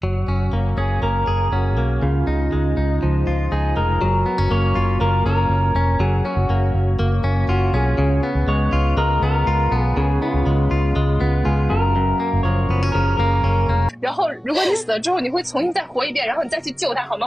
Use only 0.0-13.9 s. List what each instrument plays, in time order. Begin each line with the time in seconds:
0.03 fingered electric bass F#1, clean electric guitar F#3
0.28 fingered electric bass F#1, clean electric guitar C#4
0.53 fingered electric bass F#1, clean electric guitar A#3
0.77 fingered electric bass F#1, clean electric guitar C#4 G#4
1.02 fingered electric bass F#1, clean electric guitar A#3 A#4
1.27 fingered electric bass F#1, clean electric guitar G#4
1.52 fingered electric bass F#1, clean electric guitar C#4 F#4
1.77 fingered electric bass B1, clean electric guitar A#3
2.02 fingered electric bass C#2, clean electric guitar C#3 F4
2.27 fingered electric bass C#2, clean electric guitar D#4
2.52 fingered electric bass C#2, clean electric guitar G#3
2.77 fingered electric bass C#2, clean electric guitar D#4
3.03 fingered electric bass C#2, clean electric guitar F3
3.27 fingered electric bass C#2, clean electric guitar F4
3.52 fingered electric bass C#2, clean electric guitar D#4 G#4
3.76 fingered electric bass F1, clean electric guitar G#3 A#4
4.01 fingered electric bass F#1, clean electric guitar F#3
4.26 clean electric guitar B3
4.38 fingered electric bass F#1, clean electric guitar C#4
4.51 fingered electric bass F#1, clean electric guitar A#3 C#5
4.75 fingered electric bass F#1, clean electric guitar F4
5.01 fingered electric bass F#1, clean electric guitar A#3 A#4
5.26 fingered electric bass F#1, clean electric guitar C#4 A#4
5.49 fingered electric bass F#1
5.75 fingered electric bass F1, clean electric guitar C#4
6.00 fingered electric bass F#1, clean electric guitar F#3 G#4
6.25 clean electric guitar C#4 F#4
6.37 fingered electric bass F#1
6.49 fingered electric bass F#1, clean electric guitar A#3
6.74 fingered electric bass F#1
6.99 fingered electric bass F#1, clean electric guitar A#3
7.24 fingered electric bass F#1, clean electric guitar C#4
7.48 fingered electric bass F#1, clean electric guitar F4 F#4
7.73 fingered electric bass B1, clean electric guitar C#4 G#4
7.98 fingered electric bass C#2, clean electric guitar C#3
8.23 clean electric guitar B3
8.35 fingered electric bass C#2
8.47 fingered electric bass C#2, clean electric guitar G#3 C#5
8.72 fingered electric bass C#2, clean electric guitar F4
8.97 fingered electric bass C#2, clean electric guitar G#3 A#4
9.22 fingered electric bass C#2, clean electric guitar B3 A#4
9.47 fingered electric bass C#2, clean electric guitar F4
9.72 fingered electric bass B1, clean electric guitar B3
9.80 clean electric guitar G#4
9.97 fingered electric bass C#2, clean electric guitar C#3 G#4
10.22 clean electric guitar B3 F4
10.34 fingered electric bass C#2
10.46 fingered electric bass C#2, clean electric guitar G#3
10.71 fingered electric bass C#2, clean electric guitar F4
10.96 fingered electric bass C#2, clean electric guitar G#3
11.21 fingered electric bass C#2, clean electric guitar B3
11.45 fingered electric bass C#2, clean electric guitar F4 G#4
11.70 fingered electric bass F#1, clean electric guitar F#2 A#4
11.96 clean electric guitar F#2
12.20 clean electric guitar A#3
12.33 fingered electric bass F#1
12.43 fingered electric bass F#1, clean electric guitar F3 C#5
12.69 fingered electric bass F#1, clean electric guitar B3
12.83 clean electric guitar C#4
12.92 fingered electric bass F#1, clean electric guitar C#3 A#4
13.17 fingered electric bass F#1, clean electric guitar A#3 A#4
13.43 fingered electric bass F#1, clean electric guitar C#4
13.69 fingered electric bass F1, clean electric guitar A#3